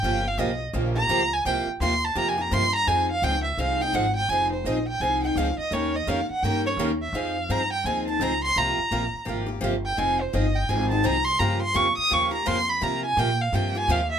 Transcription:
X:1
M:4/4
L:1/16
Q:"Swing" 1/4=169
K:Fm
V:1 name="Violin"
g2 f2 e2 z4 b4 a2 | g2 z2 c'2 =a2 (3b2 _a2 b2 c'2 b2 | a2 f2 g2 =e2 f2 g2 _g2 =g2 | a2 c2 e2 g2 a2 g2 f2 e2 |
d2 e2 f2 _g2 =g2 d2 z2 =e2 | f4 b2 g2 a2 =a2 b2 c'2 | b8 z6 g2 | a2 c2 e2 g2 a2 =a2 b2 c'2 |
b2 c'2 d'2 e'2 d'2 b2 c'2 =b2 | b2 a2 g2 f2 g2 a2 f2 =e2 |]
V:2 name="Steel-string acoustic guitar"
[D,F,B,FG]2 z2 [D,F,B,FG] z3 [D,F,B,FG]2 [B,FG]2 [D,F,B,FG] z3 | [C,F,B,FG]2 z2 [C,F,B,FG] z3 [C,F,B,FG]2 [B,FG]2 [C,F,B,FG] z3 | [F,CEA]2 z2 [F,CEA] z3 [F,CEA]2 [CEA]2 [F,CEA] z3 | [F,CEA]2 z2 [F,CEA] z3 [F,CEA]2 [CEA]2 [F,CEA] z3 |
[E,B,DGB]2 z2 [E,B,DGB] z3 [E,B,DGB]2 [DGB]2 [E,B,DGB] z3 | [F,CEA]2 z2 [F,CEA] z3 [F,CEA]2 [CEA]2 [F,CEA] z3 | [C,F,B,FG]2 z2 [C,F,B,FG] z3 [C,F,B,FG]2 [B,FG]2 [C,F,B,FG] z3 | [F,CEA]2 z2 [F,CEA] z3 [F,CEA]2 [CEA]2 [F,CEA] z3 |
[D,F,B,FG]2 z2 [D,F,B,FG] z3 [D,F,B,FG]2 [B,FG]2 [D,F,B,FG] z3 | [C,F,B,FG]2 z2 [C,F,B,FG] z3 [C,F,B,FG]2 [B,FG]2 [C,F,B,FG] z3 |]
V:3 name="Steel-string acoustic guitar"
[D,F,B,FG]2 z2 [D,F,B,FG] z3 [D,F,B,FG]2 z2 [D,F,B,FG] z3 | [C,F,B,FG]2 z2 [C,F,B,FG] z3 [C,F,B,FG]2 z2 [C,F,B,FG] z3 | [F,CEA]2 z2 [F,CEA] z3 [F,CEA]2 z2 [F,CEA] z3 | [F,CEA]2 z2 [F,CEA] z3 [F,CEA]2 z2 [F,CEA] z3 |
[E,B,DGB]2 z2 [E,B,DGB] z3 [E,B,DGB]2 z2 [E,B,DGB] z3 | [F,CEA]2 z2 [F,CEA] z3 [F,CEA]2 z2 [F,CEA] z3 | [C,F,B,FG]2 z2 [C,F,B,FG] z3 [C,F,B,FG]2 z2 [C,F,B,FG] z3 | [F,CEA]2 z2 [F,CEA] z3 [F,CEA]2 z2 [F,CEA] z3 |
[D,F,B,FG]2 z2 [D,F,B,FG] z3 [D,F,B,FG]2 z2 [D,F,B,FG] z3 | [C,F,B,FG]2 z2 [C,F,B,FG] z3 [C,F,B,FG]2 z2 [C,F,B,FG] z3 |]
V:4 name="Upright bass" clef=bass
G,,,4 =B,,,4 _B,,,4 D,,4 | C,,2 z2 E,,4 F,,4 G,,4 | F,,4 D,,4 C,,4 A,,,4 | F,,,4 B,,,4 C,,4 D,,2 z2 |
E,,4 F,,2 z2 G,,4 E,,4 | F,,4 G,,4 E,,4 D,,4 | C,,2 z2 B,,,2 z2 A,,,4 G,,,4 | F,,,4 G,,,4 A,,,4 C,,4 |
G,,4 F,,2 z2 E,,4 F,,4 | C,4 B,,4 G,,4 E,,4 |]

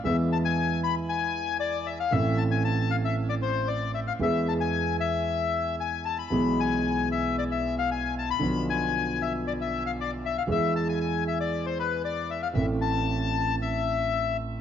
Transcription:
X:1
M:4/4
L:1/16
Q:1/4=116
K:Ephr
V:1 name="Bandoneon"
e2 a ^g3 b2 g4 d2 e f | e2 a ^g a2 f e2 d c2 d2 e f | e2 a ^g3 e6 g2 a b- | b2 ^g4 e2 d e2 f g2 a b- |
b2 ^g4 e2 d e2 f d2 e f | e2 a ^g g2 e d2 c B2 d2 e f | e2 a6 e6 z2 |]
V:2 name="Grand piano" clef=bass
[E,,E,^G,B,^G]16 | [A,,,A,,E,A,CA]16 | [E,,E,^G,B,^G]16 | [B,,,B,,E,^G,B,^G]16 |
[B,,,B,,D,F,B,F]16 | [E,,E,^G,B,^G]16 | [A,,,A,,E,A,CA]16 |]
V:3 name="Upright bass" clef=bass
E,,16 | A,,,16 | E,,16 | B,,,16 |
B,,,16 | E,,16 | A,,,16 |]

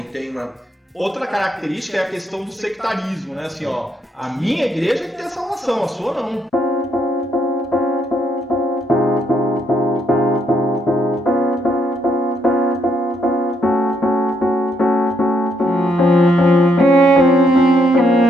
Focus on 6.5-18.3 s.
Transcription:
X:1
M:6/8
L:1/8
Q:3/8=51
K:Db
V:1 name="Grand piano"
[CDF] [CDF] [CDF] [CDF] [CDF] [CDF] | [C,A,EF] [C,A,EF] [C,A,EF] [C,A,EF] [C,A,EF] [C,A,EF] | [_CDF] [CDF] [CDF] [CDF] [CDF] [CDF] | [=A,DG] [A,DG] [A,DG] [A,DG] [A,DG] [A,DG] |
[F,CD] [F,CD] [F,CD] [F,CD] [F,CD] [F,CD] |]
V:2 name="Cello"
z6 | z6 | z6 | z4 z F,- |
F,2 D C2 B, |]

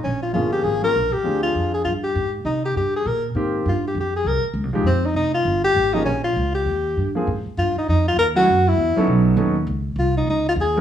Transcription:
X:1
M:4/4
L:1/8
Q:"Swing" 1/4=200
K:Fm
V:1 name="Tenor saxophone"
D F F G A B2 G- | G F2 A F G2 z | E G G A B z3 | F G G A B z3 |
C E E F2 G2 E | D F2 G4 z | [K:Dblyd] z2 F E E F B _G- | _G _F3 z4 |
z2 F E E F A z |]
V:2 name="Grand piano"
z2 [F,B,DA]3 [F,B,DF] z2 | [F,C=DA]4 z4 | z6 [E,B,CG]2 | z6 z [F,A,EG] |
z6 z [F,B,DA] | z6 z [F,B,CA] | [K:Dblyd] z6 z [_G,=A,D_F=A] | z3 [_G,_CDE=A]3 [^F,=B,^C^DA] z |
z6 z [_G,B,C] |]
V:3 name="Upright bass" clef=bass
B,,,2 G,,,2 A,,,2 B,,, z | =D,,2 F,,2 G,,2 A,,2 | C,2 G,,2 B,,2 A,,2 | G,,2 F,,2 C,, z (3D,, C,, B,,, |
F,,2 F,,,2 G,,,2 A,,,2 | B,,,2 D,,2 E,,2 G,,2 | [K:Dblyd] A,, z G,, z F,,2 E,,2 | _G,,2 _F,, z =B,,,2 ^D,,2 |
D,,2 C,,2 D,,2 E,,2 |]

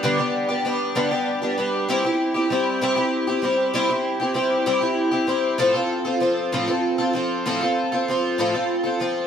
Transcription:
X:1
M:6/8
L:1/16
Q:3/8=65
K:C
V:1 name="Twelve-string acoustic guitar"
[G,,D,G,B,DG] [G,B,DG]2 [G,B,DG] [G,B,DG]2 [G,,D,G,B,DG] [G,B,DG]2 [G,B,DG] [G,B,DG]2 | [G,CEG] [CEG]2 [CEG] [G,CEG]2 [G,CEG] [CEG]2 [CEG] [G,CEG]2 | [G,CEG] [CEG]2 [CEG] [G,CEG]2 [G,CEG] [CEG]2 [CEG] [G,CEG]2 | [A,,F,CFA] [CFA]2 [CFA] [F,CFA]2 [A,,F,CFA] [CFA]2 [CFA] [F,CFA]2 |
[A,,F,CFA] [CFA]2 [CFA] [F,CFA]2 [A,,F,CFA] [CFA]2 [CFA] [F,CFA]2 |]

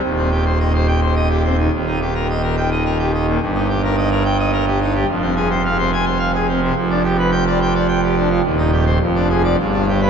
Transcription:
X:1
M:3/4
L:1/16
Q:1/4=107
K:Cm
V:1 name="Pipe organ"
E,, C G c e c g c e G C E, | E,, E G B e B g e B G E B,, | G,, E G B e B g e B G E G, | F,, C A c f c a c f A C C, |
F,, D G =B g d g d g G D F, | E,, E G c F,, D A d G,, D G =B |]
V:2 name="Pipe organ" clef=bass
E,,,12 | E,,,12 | G,,,12 | F,,,12 |
F,,,12 | E,,,4 F,,,4 G,,,4 |]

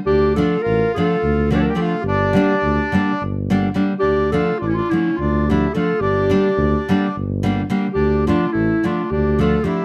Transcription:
X:1
M:7/8
L:1/16
Q:1/4=107
K:Dm
V:1 name="Clarinet"
G2 A2 B2 A4 B/2 ^c/2 B A2 | G8 z6 | G2 A2 F/2 E/2 F E2 F2 G2 A2 | G8 z6 |
G2 F2 E2 F2 G2 A2 G2 |]
V:2 name="Accordion"
D2 F2 F2 F4 G/2 A/2 G F2 | D8 z6 | D2 F2 D/2 ^C/2 D C2 D2 E2 F2 | D8 z6 |
D2 D2 A,2 D2 D2 F2 E2 |]
V:3 name="Nylon-string guitar" clef=bass
z2 [D,F,A,D]2 z2 [D,F,A,D]2 z2 [D,F,A,D]2 [D,F,A,D]2 | z2 [D,G,B,D]2 z2 [D,G,B,D]2 z2 [D,G,B,D]2 [D,G,B,D]2 | z2 [D,F,A,D]2 z2 [D,F,A,D]2 z2 [D,F,A,D]2 [D,F,A,D]2 | z2 [D,G,B,D]2 z2 [D,G,B,D]2 z2 [D,G,B,D]2 [D,G,B,D]2 |
z2 [D,F,A,D]2 z2 [D,F,A,D]2 z2 [D,F,A,D]2 [D,F,A,D]2 |]
V:4 name="Tuba" clef=bass
D,,4 A,,,2 z2 D,,6 | G,,,4 D,,2 z2 G,,,6 | D,,4 A,,,2 z2 D,,6 | G,,,4 D,,2 z2 G,,,6 |
D,,4 A,,,2 z2 D,,6 |]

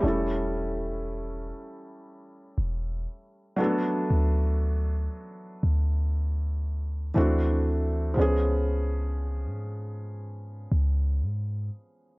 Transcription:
X:1
M:4/4
L:1/16
Q:"Swing 16ths" 1/4=59
K:Dlyd
V:1 name="Felt piano"
c z12 z3 | z16 | z16 |]
V:2 name="Felt piano"
[=G,A,CEA]12- [G,A,CEA]2 [F,A,B,DA]2- | [F,A,B,DA]12 [E,A,=CDF]4 | [^E,G,B,CG]16 |]
V:3 name="808-style bass" clef=bass
E,,,6 z4 E,,,2 z4 | D,,4 z2 D,,6 D,,4 | C,,4- C,, G,,4- G,, C,,2 G,,2 z2 |]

